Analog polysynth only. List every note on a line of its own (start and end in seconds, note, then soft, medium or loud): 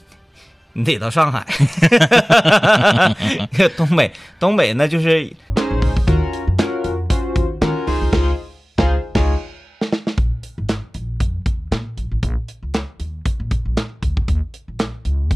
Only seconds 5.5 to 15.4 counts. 5.56 5.92 C#4 medium
5.56 5.92 D#4 medium
5.56 5.93 G#4 medium
5.56 5.93 C5 loud
6.07 6.44 C#4 medium
6.07 6.44 F4 medium
6.07 6.44 F#4 medium
6.07 6.44 A#4 loud
6.58 6.95 C#4 loud
6.58 6.95 F4 medium
6.58 6.95 F#4 loud
6.58 6.95 A#4 loud
7.10 7.46 C#4 medium
7.10 7.46 F4 medium
7.10 7.46 F#4 medium
7.10 7.47 C5 medium
7.61 7.87 C#4 loud
7.61 7.86 F4 medium
7.61 7.87 F#4 medium
7.61 7.87 A#4 loud
7.87 8.11 D#4 loud
7.87 8.12 F4 medium
7.87 8.12 G#4 medium
7.87 8.12 C5 loud
8.12 8.31 D#4 loud
8.12 8.31 F4 loud
8.12 8.31 G#4 loud
8.12 8.31 C5 loud
8.78 8.95 D#4 loud
8.78 8.95 F4 loud
8.78 8.95 G#4 loud
8.78 8.95 C5 loud
9.15 9.33 D#4 loud
9.15 9.33 F4 loud
9.15 9.33 G#4 loud
9.15 9.34 C#5 loud